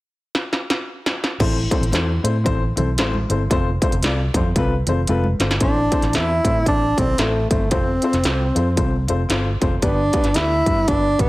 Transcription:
0.35 snare
0.53 snare
0.70 snare
1.06 snare
1.24 snare
1.40 A1 A2 C4 E4 A4 C5, kick, crash, muted conga
1.70 C4 E4 A4 C5, kick, closed hi-hat, muted conga
1.81 A1, closed hi-hat
1.91 E2 C4 E4 A4 C5, snare, closed hi-hat, high conga
2.23 A2 C4 E4 A4 C5, closed hi-hat
2.44 A1 C4 E4 A4 C5, kick, closed hi-hat, muted conga
2.76 B1 C4 E4 A4 C5, closed hi-hat, muted conga, low conga
2.98 A1 C4 E4 A4 C5, snare, closed hi-hat, high conga
3.14 high conga
3.29 G1 C4 E4 A4 C5, closed hi-hat
3.50 F1 C4 F4 A4 C5, kick, closed hi-hat, muted conga
3.81 C4 F4 A4 C5, kick, closed hi-hat, muted conga
3.92 F1, closed hi-hat
4.02 C2 C4 F4 A4 D5, snare, closed hi-hat, high conga
4.34 F2 C4 F4 A4 C5, kick, closed hi-hat
4.56 C2 C4 F4 A4 B4, kick, closed hi-hat, muted conga
4.87 F1 C4 F4 A4 C5, closed hi-hat, muted conga, low conga
5.07 F1 C4 F4 A4 B4, closed hi-hat, high conga
5.24 high conga
5.39 G1 C4 F4 A4 C5, snare, closed hi-hat
5.51 snare
5.60 A1 A2 C4 D4 E4 A4 C5, kick, closed hi-hat
5.91 C4 E4 A4 C5, kick, closed hi-hat
6.02 A1, snare, closed hi-hat
6.13 E2 C4 E4 A4 C5, snare, closed hi-hat
6.44 A2 C4 E4 A4 C5, kick, closed hi-hat
6.66 A1 C4 D4 E4 A4 C5, kick, closed hi-hat
6.97 B1 C4 E4 A4 D5, kick, closed hi-hat
7.18 A1 A3 C4 E4 A4 C5, snare, closed hi-hat
7.50 G1 A3 C4 E4 A4 C5, kick, closed hi-hat
7.70 F1 C4 F4 A4 C5, kick, closed hi-hat
8.02 C4 F4 A4 C5, closed hi-hat
8.13 F1, snare, closed hi-hat
8.24 C2 C4 F4 A4 C5, snare, closed hi-hat
8.55 F2 C4 F4 A4 C5, closed hi-hat
8.76 C2 C4 F4 A4 C5, kick, closed hi-hat
9.08 F1 C4 F4 A4 C5, closed hi-hat
9.29 G1 C4 F4 A4 C5, snare, closed hi-hat
9.60 F1 C4 F4 A4 C5, kick, closed hi-hat
9.82 G1 G2 B3 D4 G4 B4, kick, closed hi-hat
10.12 B3 D4 G4 B4, kick, closed hi-hat
10.24 G1, snare, closed hi-hat
10.34 D2 B3 D4 E4 G4 A4, snare, closed hi-hat
10.66 G2 B3 D4 G4 B4, kick, closed hi-hat
10.87 G1 B3 D4 G4 B4, kick, closed hi-hat
11.18 A1 B3 D4 G4 B4, kick, closed hi-hat

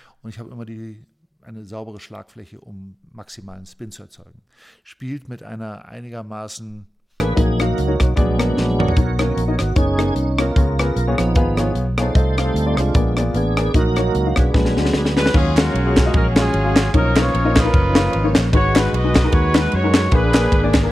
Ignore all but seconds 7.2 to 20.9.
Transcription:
Already playing: A1 G#4 B4
7.20 A#3 D4 G#4 B4
7.35 A#1 A#2 F#3 A#3 D#4 F#4 G#4 D#5, kick, closed hi-hat
7.59 A#3 D#4 F#4 A#4 F5, cross-stick, closed hi-hat
7.78 C#2, closed hi-hat
7.88 A#3 D#4 F#4 C#5
8.00 B1, kick, cross-stick, closed hi-hat
8.16 A#1 A#2 F#3 G#3 B3 D4 F#4 G#4 D5, kick, closed hi-hat
8.39 B3 F#4 G#4 A#4, cross-stick, closed hi-hat
8.57 A#1, snare
8.79 B3 F#4 G#4 A#4 C#5 D5, mid tom
8.88 floor tom
8.97 B1 B2 B3 D#4 A#4 C#5, kick, closed hi-hat
9.19 D#3 A#3 B3 C#4 D#4 A#4 C#5, cross-stick, closed hi-hat
9.37 A#1, closed hi-hat
9.48 B3 D#4 A#4 D#5
9.59 G#1 F#4, cross-stick, closed hi-hat
9.76 F#1 B3 C#4 D#4 G#4 A#4 C#5, kick, closed hi-hat
9.99 B3 D#4 A#4 D#5, cross-stick, closed hi-hat
10.15 C2, closed hi-hat
10.39 B3 D#4 F4 A#4 C#5, cross-stick, closed hi-hat
10.56 C#2 C#3 B3 F4 G#4 C#5, kick, closed hi-hat
10.79 B3 F4 G#4 B4, cross-stick, closed hi-hat
10.96 B1, closed hi-hat
11.07 B3 F4 G#4 C#5
11.18 A#1 F3 B3 D#4, cross-stick, closed hi-hat
11.35 G#1 B3 F4 G#4 B4, kick, closed hi-hat
11.57 B3 F4 G#4 C#5, cross-stick, closed hi-hat
11.75 B1, closed hi-hat
11.98 B3 D#4 F4 G#4 A4 C5 C#5, cross-stick, closed hi-hat
12.15 C2 C3 G3 A3 C4 D#4 F4 A4 D#5, kick, closed hi-hat
12.38 C4 F4 A4 F5, cross-stick, closed hi-hat
12.54 D2, closed hi-hat
12.66 C4 F4 A4 D5
12.77 C2 G#3 D4 F4, cross-stick, closed hi-hat
12.94 A#1 A#2 G#3 B3 D4 G#4 A#4 D5, kick, closed hi-hat
13.17 B3 G#4 A#4 D5, cross-stick, closed hi-hat
13.34 A1 B3 D4 G#4, closed hi-hat
13.57 B3 G#4 A#4 D5, cross-stick, closed hi-hat
13.74 A#1 A#2 F#3 A#3 D#4 F#4 D#5, kick, closed hi-hat
13.79 A#4
13.96 A#3 D#4 F#4 C#5, cross-stick, closed hi-hat
14.15 C#2, closed hi-hat
14.26 A#3 D#4 F#4 A#4 F5
14.36 B1 D4 G#4 B4, kick, cross-stick, closed hi-hat
14.53 A#1 A#2 F#3 G#3 B3 D4 F#4 B4, kick, snare
14.65 snare
14.76 D2 G#3 D4 F#4 B4, snare
14.85 snare
14.93 D2, snare
15.05 snare
15.16 G#3 D4 F#4 B4, snare
15.26 snare
15.33 D#2 D#3 F#3 G#3 C#4 F4 F#4 G#4 C#5 F5, kick, crash
15.56 G#3 C#4 F4 F#4 A#4 C#5, snare, clap, ride bell
15.74 B1, ride bell
15.86 G#3 F4 F#4 G#4
15.97 kick, snare, clap, ride bell
16.06 G#3 F4 F#4 D#5
16.14 A#1 C#4 F#4 A#4, kick, ride bell
16.36 G#3 C#4 F4 F#4 G#4 C#5, snare, clap, ride bell
16.54 G#1, ride bell
16.65 G#3 F4 F#4 G#4
16.76 snare, clap, ride bell
16.94 B1 B2 F3 A#3 C#4 D#4 F4 A#4 C#5, kick, ride bell
17.16 A#3 D#4 F4 B4, snare, clap, ride bell
17.20 F4 A#4 C#5
17.34 A#1, ride bell
17.45 A#3 D#4 F4 D#5
17.56 D#4 F4 B4, kick, snare, clap, ride bell
17.65 A#3 D#4 F4 A#4
17.74 F#1, kick, ride bell
17.95 A#3 D#4 F4 C#5, snare, clap, ride bell
18.13 G#1, ride bell
18.24 A#3 D#4 F4 C#5
18.35 A#1, snare, clap, ride bell
18.52 G#1 G#2 G#3 D#4 F#4 B4 C#5, kick, ride bell
18.75 G#3 D#4 F#4 B4, snare, clap, ride bell
18.93 B1 F#4 B4 D#5, ride bell
19.04 G#3 D#4 F#4 B4
19.16 kick, snare, clap, ride bell
19.24 G#3 D#4 F#4 A#4
19.32 D#2 F#4 C#5, kick, ride bell
19.55 G#3 D#4 F#4 B4, snare, clap, ride bell
19.72 F#2 F#4 C#5, ride bell
19.83 G#3 D#4 F#4 A#4
19.94 snare, clap, ride bell
20.11 A#1 A#2 A#3 D4 G#4 B4, kick, ride bell
20.34 A#3 D4 G#4 B4, snare, clap, ride bell
20.52 G#1, kick, ride bell
20.63 A#3 D4 G#4 D5
20.74 kick, snare, clap, ride bell
20.83 A#3 D4 G#4 A#4

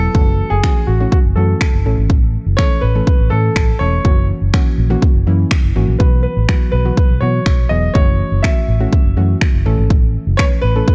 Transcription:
Already playing: A4
0.15 F#1 E3 A3 C#4 F#4, kick
0.50 F#1 G#4
0.63 E3 A3 C#4 F#4, finger snap, kick
0.87 A1 F#4
1.00 E3 A3 C#4 F#4
1.11 F#4, kick
1.24 F#1
1.36 F#2 E3 A3 C#4 F#4 A4
1.61 finger snap, kick
1.73 F#1
1.85 A1 E3 A3 C#4 A4
1.97 G#1
2.10 A1, kick
2.46 F#1
2.57 E3 A3 C#4 A4 C#5, finger snap, kick
2.81 A1 B4
2.95 E3 A3 C#4 A4
3.07 kick
3.19 A1
3.30 A2 E3 A3 C#4 A4
3.56 A1, finger snap, kick
3.79 E1 E3 A3 C#4 A4 C#5
4.05 F#1 E3 A#3 C#4 F#4, kick
4.41 F#1
4.53 E3 A#3 C#4 F#4, finger snap, kick
4.78 A#1
4.90 E3 A#3 C#4 F#4
5.02 kick
5.15 F#1
5.27 F#2 E3 A#3 C#4 E4
5.51 finger snap, kick
5.64 F#1
5.75 G#1 E3 A#3 C#4 F#4
5.88 A#1
5.99 B1 E3 F#3 B3 F#4 B4, kick
6.23 B4
6.37 A1
6.48 E3 F#3 B3 F#4, finger snap, kick
6.72 B1 B4
6.85 E3 F#3 B3 F#4
6.97 kick
7.10 B1
7.21 B2 E3 F#3 B3 F#4 C#5
7.46 B1, finger snap, kick
7.69 E1 E3 F#3 B3 G#4 D#5
7.94 F#1 E3 A3 C#4 F#4 C#5, kick
8.32 F#1
8.43 E3 A3 C#4 F#4 E5, finger snap, kick
8.68 A1
8.80 E3 A3 C#4 F#4
8.93 kick
9.05 F#1
9.17 F#2 E3 A3 C#4 F#4
9.41 finger snap, kick
9.54 F#1
9.65 A1 E3 A3 C#4 A4
9.78 G#1
9.90 A1, kick
10.27 F#1
10.37 E3 A3 C#4 B4 C#5, finger snap, kick
10.62 A1 B4
10.75 E3 A3 C#4 A4
10.88 kick

